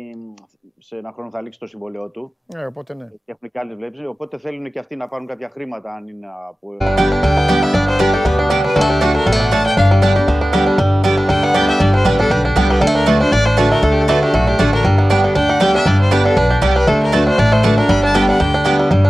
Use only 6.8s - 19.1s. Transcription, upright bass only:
6.80 7.13 G1 loud
7.23 7.63 D2 medium
7.74 8.14 G1 medium
8.25 8.65 D2 medium
8.76 9.16 D2 medium
9.26 9.66 A1 medium
9.77 10.17 G1 medium
10.28 10.68 D2 medium
10.78 11.19 G1 loud
11.29 11.69 D2 medium
11.80 12.00 G1 loud
12.05 12.27 A1 medium
12.30 12.52 B1 medium
12.56 12.78 C2 medium
12.81 13.22 D2 loud
13.31 13.72 A1 medium
13.82 14.23 D2 medium
14.33 14.55 B1 medium
14.59 14.81 A1 medium
14.84 15.25 G1 medium
15.36 15.76 D2 medium
15.86 16.26 G1 medium
16.37 16.58 B1 medium
16.62 16.84 C2 medium
16.87 17.28 D2 loud
17.38 17.79 A1 medium
17.89 18.29 G1 loud
18.40 18.80 D2 medium
18.91 19.09 G1 medium

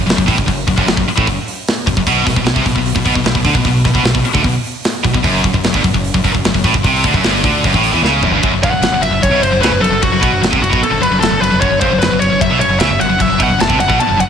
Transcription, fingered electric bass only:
0.05 0.16 F#1 medium
0.18 0.27 F#1 medium
0.28 0.37 A1 medium
0.39 0.47 F#1 medium
0.49 0.66 F#1 medium
0.67 0.77 F#1 medium
0.78 0.86 F#1 loud
0.86 0.96 F#1 medium
0.97 1.05 F#1 medium
1.06 muted fingered electric bass stroke soft
1.18 1.27 A1 loud
1.28 1.36 F#1 medium
1.87 1.96 F#1 medium
1.98 2.06 F#1 medium
2.07 2.25 B1 medium
2.27 2.36 B1 medium
2.37 2.44 B1 medium
2.45 2.55 B1 medium
2.56 2.65 C2 medium
2.66 2.75 B1 medium
2.76 2.94 B1 medium
2.96 3.05 B1 medium
3.06 3.15 B1 loud
3.16 3.25 B1 medium
3.26 3.35 B1 medium
3.35 3.44 B1 medium
3.45 3.54 D2 medium
3.54 3.64 B1 medium
3.65 3.84 B1 medium
3.86 3.94 B1 medium
3.94 4.03 B1 medium
4.03 4.14 B1 medium
4.15 4.24 B1 medium
4.24 muted fingered electric bass stroke soft
4.35 4.43 D2 loud
4.44 4.54 B1 medium
5.04 5.13 B1 medium
5.14 5.24 B1 medium
5.24 5.43 F#1 loud
5.45 5.53 F#1 medium
5.54 5.63 F#1 medium
5.64 5.73 F#1 medium
5.74 5.83 G1 loud
5.84 5.94 F#1 medium
5.95 6.13 F#1 medium
6.14 6.24 F#1 medium
6.25 6.34 F#1 medium
6.35 6.44 F#1 medium
6.46 6.54 F#1 medium
6.55 6.63 F#1 medium
6.64 6.73 A1 medium
6.74 6.83 F#1 medium
6.84 7.03 C2 loud
7.04 7.13 D2 medium
7.14 7.23 F#1 loud
7.25 7.43 G1 loud
7.44 7.62 D2 medium
7.64 7.73 F#1 loud
7.74 7.92 A1 medium
7.93 8.02 E2 loud
8.02 8.21 C#2 loud
8.21 8.31 F#1 medium
8.31 8.42 G1 medium
8.44 8.49 F#1 loud
8.50 8.61 F#1 medium
8.63 8.69 G1 medium
8.70 8.79 F#1 medium
8.80 8.89 F#1 medium
8.90 9.00 F#1 medium
9.01 9.10 F#1 medium
9.11 9.21 F#1 medium
9.24 9.29 F#1 medium
9.30 9.39 B1 medium
9.40 9.50 F#1 medium
9.51 9.59 F#1 medium
9.59 9.69 C#2 medium
9.70 9.80 F#1 medium
9.81 9.89 F#1 medium
9.90 10.00 F#1 medium
10.03 10.09 F#1 medium
10.10 10.20 F#1 medium
10.22 10.31 B1 loud
10.31 10.41 F#1 medium
10.42 10.51 F#1 medium
10.53 10.61 C2 medium
10.62 10.71 F#1 medium
10.73 10.82 B1 loud
10.83 muted fingered electric bass stroke soft
10.92 11.01 F#1 medium
11.02 11.10 F#1 medium
11.11 11.21 F#1 medium
11.22 11.31 F#1 medium
11.31 11.41 F#1 medium
11.42 11.51 F#1 medium
11.54 11.62 F#1 medium
11.63 11.71 F#1 medium
11.72 11.81 F#1 medium
11.82 11.91 G1 medium
11.92 12.01 F#1 medium
12.02 12.11 F#1 medium
12.12 12.21 F#1 medium
12.22 12.31 F#1 medium
12.32 12.40 F#1 medium
12.41 12.50 F#1 medium
12.51 12.60 B1 loud
12.60 12.69 F#1 medium
12.69 12.79 F#1 medium
12.80 12.90 C#2 medium
12.90 13.00 F#1 medium
13.01 13.09 F#1 medium
13.10 13.20 F#1 medium
13.20 13.30 F#1 medium
13.32 13.39 F#1 medium
13.40 13.50 B1 medium
13.50 13.60 F#1 medium
13.60 13.70 F#1 medium
13.70 13.79 C2 medium
13.80 13.89 F#1 medium
13.90 13.99 B1 loud
14.00 muted fingered electric bass stroke soft
14.10 14.18 F#1 medium
14.19 14.29 F#1 medium

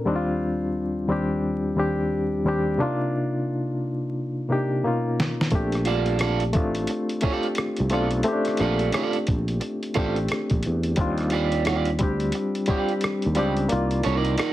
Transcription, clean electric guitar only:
5.85 6.17 F4 medium
5.85 6.18 A4 medium
5.85 6.18 D5 medium
6.20 6.42 F4 medium
6.20 6.43 A4 medium
6.20 6.43 D5 medium
6.90 muted clean electric guitar stroke soft
7.23 7.46 F4 medium
7.23 7.46 A4 medium
7.23 7.47 D5 medium
7.92 8.09 F4 soft
7.92 8.09 A4 medium
7.92 8.10 D5 medium
8.60 8.91 F4 medium
8.60 8.91 A4 medium
8.60 8.92 D5 medium
8.93 9.16 F4 medium
8.93 9.17 A4 medium
8.93 9.17 D5 medium
9.61 muted clean electric guitar stroke soft
9.94 10.17 F4 medium
9.94 10.17 A4 medium
9.94 10.17 D5 medium
11.32 11.63 F4 medium
11.32 11.64 G4 medium
11.32 11.64 D5 medium
11.66 11.89 F4 medium
11.66 11.89 G4 medium
11.66 11.90 D5 medium
12.34 muted clean electric guitar stroke soft
12.68 12.91 F4 medium
12.68 12.92 G4 medium
12.68 12.92 D5 medium
13.36 13.53 F4 medium
13.36 13.54 G4 medium
13.36 13.54 D5 medium
14.03 14.16 D4 medium
14.03 14.17 A4 medium
14.03 14.18 C#5 medium
14.16 14.36 D#4 medium
14.16 14.36 A#4 medium
14.16 14.36 D5 medium
14.38 14.53 D#4 medium
14.38 14.53 A#4 medium
14.38 14.53 D5 medium

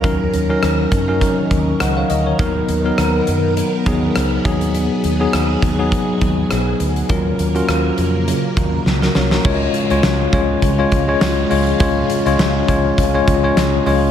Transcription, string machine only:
0.00 2.36 A#4 medium
0.04 4.41 D#3 medium
0.04 2.37 C#4 medium
2.39 7.06 B3 medium
2.39 4.43 A#4 medium
4.45 7.07 F#3 medium
4.45 7.07 G#4 medium
7.09 9.43 C#3 medium
7.09 9.43 A#3 medium
7.09 9.42 A#4 medium
9.45 14.11 C#3 medium
9.45 14.11 G#3 medium
9.45 14.11 F4 medium

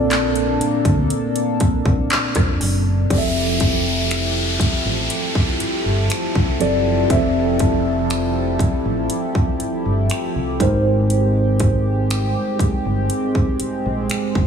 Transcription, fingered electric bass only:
0.00 0.56 A#1 medium
0.60 muted fingered electric bass stroke soft
0.85 1.07 D2 medium
1.61 muted fingered electric bass stroke soft
1.85 2.07 C2 medium
2.36 2.57 F2 medium
2.60 3.03 F#1 medium
3.10 4.56 F1 medium
4.85 5.07 A1 medium
5.60 muted fingered electric bass stroke soft
5.85 6.07 G1 medium
6.35 6.57 C2 medium
6.60 7.03 F#1 medium
7.10 8.56 F1 loud
8.85 9.07 A1 medium
9.61 muted fingered electric bass stroke soft
9.86 10.07 G1 medium
10.35 10.62 C2 medium
10.60 12.33 G#1 medium
12.59 muted fingered electric bass stroke soft
12.85 13.07 G1 medium
13.61 muted fingered electric bass stroke soft
13.86 14.07 A#1 medium
14.35 14.46 G#1 medium

